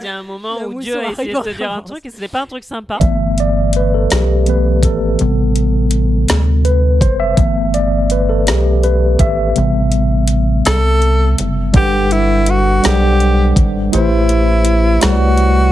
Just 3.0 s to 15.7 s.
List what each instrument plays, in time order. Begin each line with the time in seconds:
Already playing: tine electric piano E5
3.01 analog synth bass G1, tine electric piano E3 A3 B3, kick, closed hi-hat
3.38 tine electric piano D5, closed hi-hat
3.73 tine electric piano B4, closed hi-hat
3.94 tine electric piano A4
4.10 analog synth bass B1, tine electric piano G4, snare, closed hi-hat
4.46 tine electric piano E3 A3 B3 B4, closed hi-hat
4.83 analog synth bass G#1, tine electric piano A4, kick, closed hi-hat
5.19 analog synth bass A1, tine electric piano C3 G3 B3, closed hi-hat
5.56 closed hi-hat
5.91 closed hi-hat
6.28 analog synth bass D2, snare, closed hi-hat
6.65 tine electric piano B4, closed hi-hat
7.01 analog synth bass F#1, tine electric piano C5, kick, closed hi-hat
7.20 tine electric piano E5
7.37 analog synth bass G1, tine electric piano E3 A3 B3, kick, closed hi-hat
7.74 tine electric piano D5, closed hi-hat
8.10 tine electric piano B4, closed hi-hat
8.29 tine electric piano A4
8.47 analog synth bass B1, tine electric piano G4, snare, closed hi-hat
8.83 tine electric piano B4, closed hi-hat
9.19 analog synth bass G#1, tine electric piano E5, kick, closed hi-hat
9.55 analog synth bass A1, tine electric piano C3 G3 B3, closed hi-hat
9.92 closed hi-hat
10.28 closed hi-hat
10.65 analog synth bass C2, tenor saxophone A4, snare, closed hi-hat
11.02 closed hi-hat
11.38 analog synth bass F#1, closed hi-hat
11.73 analog synth bass G1, tine electric piano G3 D4 A4 B4 F#5, tenor saxophone G4, kick, closed hi-hat
12.11 tenor saxophone E4, closed hi-hat
12.46 tenor saxophone F#4, closed hi-hat
12.82 analog synth bass B1, tine electric piano G3 D4 A4 C5 F#5, tenor saxophone G4, snare, closed hi-hat
12.93 tine electric piano D5
13.20 closed hi-hat
13.56 analog synth bass G#1, kick, closed hi-hat
13.92 analog synth bass A1, tine electric piano A3 E4 G4 B4 C5, tenor saxophone E4, closed hi-hat
14.29 closed hi-hat
14.65 closed hi-hat
15.01 analog synth bass C2, tine electric piano G3 A3 E4 B4, tenor saxophone F#4, snare, closed hi-hat
15.05 tine electric piano C#5
15.11 tine electric piano D5
15.37 closed hi-hat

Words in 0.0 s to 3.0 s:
Il y a un moment La où Dieu a essayé de te dire un truc et c'était pas un truc sympa.